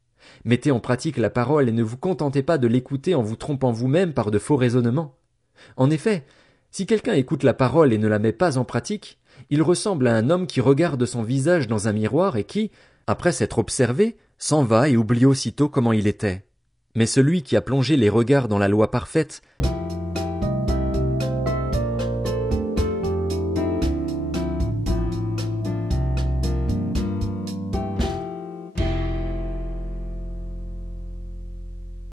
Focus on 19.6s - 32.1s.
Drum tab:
CC |--------|--------|--------|--------|
HH |xxxxxxxx|xxxxxxxx|xxxxxxxx|xxxxxxxx|
SD |r-r---r-|-r--r---|r-r---r-|-r--r---|
BD |o--oo---|o--oo---|o--oo---|o---o--o|

CC |---x----|--------|
HH |--------|--------|
SD |o-------|--------|
BD |o--o----|--------|